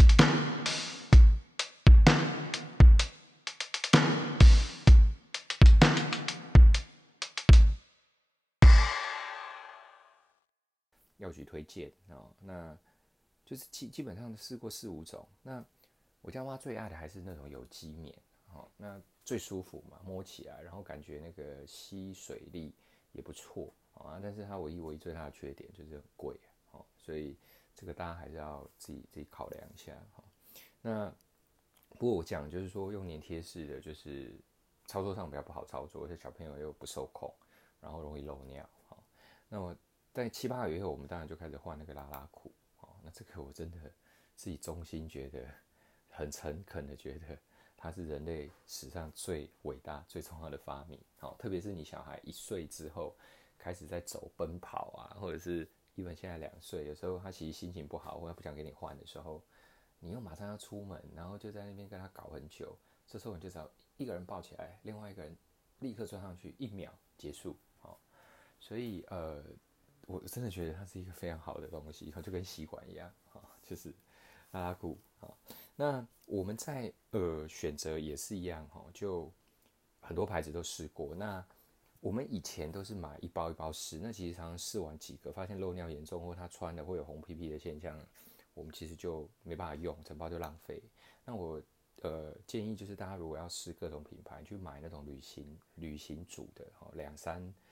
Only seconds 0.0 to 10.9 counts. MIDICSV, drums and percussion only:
0, 0, Header, 1, 2, 480
1, 0, Start_track
1, 0, Tempo, 937500
1, 577, Time_signature, 4, 2, 24, 8
1, 5592, End_track
2, 0, Start_track
2, 0, Title_t, "Drums"
2, 48, Note_on_c, 9, 42, 74
2, 96, Note_off_c, 9, 42, 0
2, 96, Note_on_c, 9, 42, 71
2, 98, Note_on_c, 9, 38, 125
2, 147, Note_off_c, 9, 42, 0
2, 149, Note_off_c, 9, 38, 0
2, 337, Note_on_c, 9, 46, 68
2, 388, Note_off_c, 9, 46, 0
2, 577, Note_on_c, 9, 36, 110
2, 577, Note_on_c, 9, 42, 77
2, 628, Note_off_c, 9, 36, 0
2, 629, Note_off_c, 9, 42, 0
2, 816, Note_on_c, 9, 42, 60
2, 867, Note_off_c, 9, 42, 0
2, 956, Note_on_c, 9, 36, 94
2, 1007, Note_off_c, 9, 36, 0
2, 1058, Note_on_c, 9, 38, 107
2, 1058, Note_on_c, 9, 42, 70
2, 1109, Note_off_c, 9, 38, 0
2, 1109, Note_off_c, 9, 42, 0
2, 1299, Note_on_c, 9, 42, 68
2, 1350, Note_off_c, 9, 42, 0
2, 1435, Note_on_c, 9, 36, 97
2, 1486, Note_off_c, 9, 36, 0
2, 1533, Note_on_c, 9, 42, 72
2, 1584, Note_off_c, 9, 42, 0
2, 1777, Note_on_c, 9, 42, 44
2, 1828, Note_off_c, 9, 42, 0
2, 1845, Note_on_c, 9, 42, 51
2, 1897, Note_off_c, 9, 42, 0
2, 1915, Note_on_c, 9, 42, 61
2, 1965, Note_off_c, 9, 42, 0
2, 1965, Note_on_c, 9, 42, 70
2, 2013, Note_off_c, 9, 42, 0
2, 2013, Note_on_c, 9, 42, 70
2, 2016, Note_on_c, 9, 38, 124
2, 2064, Note_off_c, 9, 42, 0
2, 2067, Note_off_c, 9, 38, 0
2, 2255, Note_on_c, 9, 46, 68
2, 2256, Note_on_c, 9, 36, 92
2, 2306, Note_off_c, 9, 46, 0
2, 2307, Note_off_c, 9, 36, 0
2, 2495, Note_on_c, 9, 42, 78
2, 2496, Note_on_c, 9, 36, 104
2, 2546, Note_off_c, 9, 42, 0
2, 2547, Note_off_c, 9, 36, 0
2, 2736, Note_on_c, 9, 42, 51
2, 2787, Note_off_c, 9, 42, 0
2, 2817, Note_on_c, 9, 42, 52
2, 2868, Note_off_c, 9, 42, 0
2, 2875, Note_on_c, 9, 36, 97
2, 2897, Note_on_c, 9, 42, 54
2, 2926, Note_off_c, 9, 36, 0
2, 2948, Note_off_c, 9, 42, 0
2, 2977, Note_on_c, 9, 42, 53
2, 2978, Note_on_c, 9, 38, 109
2, 3029, Note_off_c, 9, 42, 0
2, 3030, Note_off_c, 9, 38, 0
2, 3056, Note_on_c, 9, 42, 54
2, 3107, Note_off_c, 9, 42, 0
2, 3137, Note_on_c, 9, 42, 52
2, 3188, Note_off_c, 9, 42, 0
2, 3217, Note_on_c, 9, 42, 69
2, 3268, Note_off_c, 9, 42, 0
2, 3354, Note_on_c, 9, 36, 95
2, 3406, Note_off_c, 9, 36, 0
2, 3453, Note_on_c, 9, 42, 70
2, 3504, Note_off_c, 9, 42, 0
2, 3696, Note_on_c, 9, 42, 42
2, 3747, Note_off_c, 9, 42, 0
2, 3776, Note_on_c, 9, 42, 54
2, 3827, Note_off_c, 9, 42, 0
2, 3835, Note_on_c, 9, 36, 101
2, 3856, Note_on_c, 9, 42, 71
2, 3886, Note_off_c, 9, 36, 0
2, 3907, Note_off_c, 9, 42, 0
2, 4415, Note_on_c, 9, 49, 85
2, 4416, Note_on_c, 9, 36, 108
2, 4466, Note_off_c, 9, 49, 0
2, 4467, Note_off_c, 9, 36, 0
2, 5592, End_track
0, 0, End_of_file